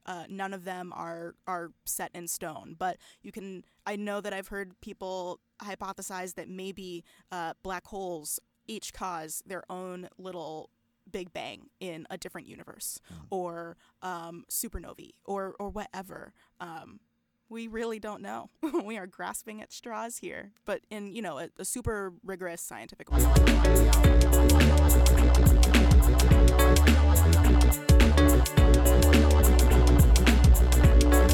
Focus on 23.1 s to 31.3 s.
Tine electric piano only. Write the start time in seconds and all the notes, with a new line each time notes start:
23.36 D4 F#4 A4 C#5
23.64 D4 F#4 A4 C#5
24.04 D4 F#4 A4 C#5
24.33 D4 F#4 A4 C#5
26.31 D4 F#4 A4 C#5
26.59 D4 F#4 A4 C#5
27.89 D4 F#4 A4 C#5
28.17 D4 F#4 A4 C#5
28.57 D4 F#4 A4 C#5
28.85 D4 F#4 A4 C#5
30.84 D4 F#4 A4 C#5
31.12 D4 F#4 A4 C#5